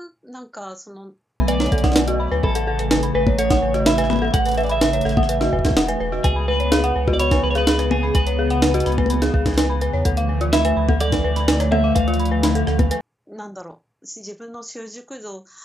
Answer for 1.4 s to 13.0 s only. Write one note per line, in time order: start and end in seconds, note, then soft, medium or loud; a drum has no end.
1.40 1.68 B1 loud
1.40 2.39 D3 medium
1.40 2.40 F#3 medium
1.40 6.21 A3 medium
1.40 2.40 B3 medium
1.40 2.42 G#5 loud
1.48 1.57 B4 loud
1.48 2.16 D5 medium
1.48 closed hi-hat medium
1.60 1.69 C#5 medium
1.60 snare medium
1.60 closed hi-hat soft
1.66 closed hi-hat soft
1.72 2.27 B1 loud
1.72 1.77 A4 loud
1.72 kick loud
1.72 closed hi-hat soft
1.78 closed hi-hat soft
1.84 1.95 F#5 loud
1.84 kick loud
1.84 cross-stick soft
1.84 snare medium
1.84 closed hi-hat soft
1.92 snare medium
1.96 2.01 B4 medium
1.96 snare loud
1.96 closed hi-hat medium
2.00 snare soft
2.08 2.17 F#4 loud
2.08 closed hi-hat medium
2.20 2.31 B5 medium
2.31 2.41 D2 loud
2.31 2.41 B4 loud
2.43 3.11 A1 loud
2.43 6.20 C#3 medium
2.43 6.20 E3 medium
2.43 3.15 A4 medium
2.43 2.53 B5 medium
2.43 kick loud
2.55 2.61 A4 loud
2.55 closed hi-hat medium
2.67 2.79 A4 loud
2.79 2.88 B4 medium
2.79 closed hi-hat soft
2.91 3.00 B4 loud
2.91 snare loud
2.91 closed hi-hat medium
3.03 3.08 B5 medium
3.03 closed hi-hat medium
3.15 3.58 A1 loud
3.15 3.24 B4 loud
3.15 3.38 B4 medium
3.27 3.36 C#5 medium
3.27 kick loud
3.27 high tom medium
3.39 3.44 A4 loud
3.39 3.88 C#5 loud
3.39 closed hi-hat medium
3.50 3.62 F#5 loud
3.50 kick loud
3.50 cross-stick soft
3.50 snare medium
3.50 closed hi-hat medium
3.62 4.30 A1 loud
3.62 3.68 B4 medium
3.74 3.83 F#4 loud
3.74 cross-stick soft
3.74 closed hi-hat soft
3.86 4.31 E5 loud
3.86 3.98 B5 medium
3.86 snare loud
3.86 closed hi-hat medium
3.98 4.07 B4 loud
3.98 cross-stick soft
3.98 closed hi-hat medium
4.04 cross-stick soft
4.10 4.19 B5 medium
4.10 cross-stick soft
4.10 high tom medium
4.13 cross-stick soft
4.13 high tom medium
4.16 high tom medium
4.19 4.27 A4 loud
4.19 high tom soft
4.22 high tom soft
4.25 high tom soft
4.28 high tom soft
4.31 5.01 A1 loud
4.31 4.45 A4 loud
4.31 4.57 F#5 loud
4.31 kick loud
4.31 closed hi-hat medium
4.31 high tom soft
4.46 4.55 B4 medium
4.46 closed hi-hat soft
4.49 closed hi-hat soft
4.52 closed hi-hat soft
4.54 closed hi-hat soft
4.58 4.67 B4 loud
4.58 4.64 E5 loud
4.58 closed hi-hat soft
4.61 closed hi-hat soft
4.63 4.71 D5 medium
4.63 closed hi-hat soft
4.66 4.75 B5 medium
4.66 closed hi-hat soft
4.69 5.96 E5 loud
4.69 closed hi-hat soft
4.81 4.91 B4 loud
4.81 snare loud
4.81 closed hi-hat medium
4.93 5.02 C#5 medium
4.93 closed hi-hat soft
5.01 5.49 A1 loud
5.01 5.11 A4 loud
5.01 closed hi-hat soft
5.05 cross-stick soft
5.05 closed hi-hat soft
5.11 cross-stick soft
5.17 5.28 F#5 loud
5.17 kick loud
5.17 high tom medium
5.23 cross-stick soft
5.29 5.34 B4 medium
5.29 closed hi-hat medium
5.41 5.50 F#4 loud
5.41 snare medium
5.53 5.62 E1 medium
5.53 5.64 B4 loud
5.53 kick medium
5.59 kick medium
5.65 5.70 A4 medium
5.65 kick loud
5.65 cross-stick soft
5.65 snare medium
5.65 closed hi-hat soft
5.69 kick medium
5.69 cross-stick soft
5.73 5.86 F#5 loud
5.73 cross-stick soft
5.77 5.96 E1 medium
5.77 cross-stick soft
5.77 snare loud
5.77 closed hi-hat medium
5.81 cross-stick soft
5.85 5.98 B4 loud
5.85 cross-stick soft
5.85 closed hi-hat medium
6.00 6.19 E1 medium
6.00 6.06 B4 loud
6.12 6.21 F#4 loud
6.24 6.92 C#2 loud
6.24 10.02 C#3 medium
6.24 13.01 E3 medium
6.24 10.02 B3 medium
6.24 6.48 G#4 loud
6.24 6.33 B4 loud
6.24 kick loud
6.24 closed hi-hat medium
6.36 6.42 B5 medium
6.48 6.57 B4 loud
6.48 7.13 B4 loud
6.60 6.69 C#5 medium
6.60 closed hi-hat soft
6.72 6.77 G#4 loud
6.72 snare loud
6.72 closed hi-hat medium
6.84 6.95 F#5 loud
6.84 closed hi-hat soft
6.96 7.39 C#2 loud
6.96 7.01 B4 medium
7.08 7.17 F#4 loud
7.08 kick loud
7.08 high tom medium
7.13 7.19 D5 medium
7.19 7.42 C#5 loud
7.19 7.31 B5 medium
7.19 closed hi-hat medium
7.31 7.41 B4 loud
7.31 kick loud
7.31 cross-stick soft
7.31 snare medium
7.31 closed hi-hat medium
7.43 8.11 C#2 loud
7.43 7.50 B4 loud
7.43 7.53 B5 medium
7.51 7.57 C#5 medium
7.55 7.61 G#4 loud
7.55 7.89 B4 loud
7.55 cross-stick soft
7.55 closed hi-hat soft
7.67 7.79 G#4 loud
7.67 snare loud
7.67 closed hi-hat medium
7.79 7.88 B4 medium
7.79 cross-stick medium
7.79 closed hi-hat medium
7.91 8.16 G#4 medium
7.91 8.00 B4 loud
7.91 high tom loud
8.03 8.08 B5 medium
8.15 8.82 C#2 loud
8.15 8.24 B4 loud
8.15 9.06 B4 loud
8.15 kick loud
8.15 closed hi-hat medium
8.27 8.36 C#5 medium
8.27 closed hi-hat medium
8.39 8.44 G#4 loud
8.50 8.62 F#5 loud
8.50 closed hi-hat soft
8.62 8.68 B4 medium
8.62 snare loud
8.62 closed hi-hat medium
8.74 8.83 F#4 loud
8.74 closed hi-hat soft
8.80 closed hi-hat soft
8.86 9.30 C#2 loud
8.86 8.98 B5 medium
8.86 cross-stick medium
8.86 closed hi-hat soft
8.92 closed hi-hat soft
8.98 9.07 B4 loud
8.98 kick loud
8.98 high tom medium
9.06 9.19 B5 medium
9.06 closed hi-hat medium
9.06 high tom medium
9.14 high tom medium
9.22 9.27 G#4 loud
9.22 snare medium
9.22 closed hi-hat medium
9.34 9.89 C#2 loud
9.34 9.45 G#4 loud
9.34 kick loud
9.46 9.55 B4 medium
9.46 kick loud
9.46 cross-stick soft
9.46 snare medium
9.46 closed hi-hat soft
9.48 cross-stick soft
9.51 cross-stick soft
9.53 cross-stick soft
9.55 9.67 B4 loud
9.55 cross-stick soft
9.55 snare loud
9.55 closed hi-hat medium
9.70 9.75 B5 medium
9.81 9.91 B4 loud
9.81 closed hi-hat medium
9.93 10.03 E2 loud
9.93 10.03 C#5 medium
10.05 10.73 D2 loud
10.05 13.01 D3 medium
10.05 13.01 F3 medium
10.05 13.01 A3 medium
10.05 10.11 A4 loud
10.05 kick loud
10.05 closed hi-hat medium
10.17 10.29 F5 loud
10.17 closed hi-hat medium
10.29 10.35 B4 medium
10.41 10.50 F4 loud
10.41 closed hi-hat soft
10.53 10.97 E5 loud
10.53 10.64 B5 medium
10.53 snare loud
10.53 closed hi-hat medium
10.65 10.74 B4 loud
10.65 closed hi-hat medium
10.77 11.20 D2 loud
10.77 10.86 B5 medium
10.89 10.94 A4 loud
10.89 kick loud
10.89 high tom medium
11.00 11.12 A4 loud
11.00 11.71 D5 loud
11.00 closed hi-hat medium
11.12 11.22 B4 medium
11.12 kick loud
11.12 cross-stick soft
11.12 snare medium
11.12 closed hi-hat medium
11.24 11.92 D2 loud
11.24 11.33 B4 loud
11.36 11.42 B5 medium
11.36 cross-stick soft
11.36 closed hi-hat soft
11.48 11.57 B4 loud
11.48 snare loud
11.48 closed hi-hat medium
11.60 11.69 C#5 medium
11.60 cross-stick medium
11.60 closed hi-hat medium
11.72 11.77 A4 loud
11.72 11.95 E5 loud
11.72 high tom loud
11.84 11.95 F5 loud
11.95 12.63 D2 loud
11.95 12.01 B4 medium
11.95 13.01 F5 loud
11.95 kick loud
11.95 closed hi-hat medium
12.08 12.17 F4 loud
12.08 closed hi-hat soft
12.14 closed hi-hat soft
12.20 12.31 B5 medium
12.20 closed hi-hat soft
12.25 closed hi-hat soft
12.31 12.41 B4 loud
12.43 12.52 B5 medium
12.43 cross-stick medium
12.43 snare loud
12.43 closed hi-hat medium
12.55 12.61 A4 loud
12.55 closed hi-hat medium
12.67 12.91 D2 loud
12.67 12.79 A4 loud
12.67 cross-stick medium
12.79 12.88 B4 medium
12.79 kick loud
12.79 closed hi-hat soft
12.79 high tom medium
12.91 13.00 B4 loud
12.91 closed hi-hat medium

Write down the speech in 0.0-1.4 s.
なんかその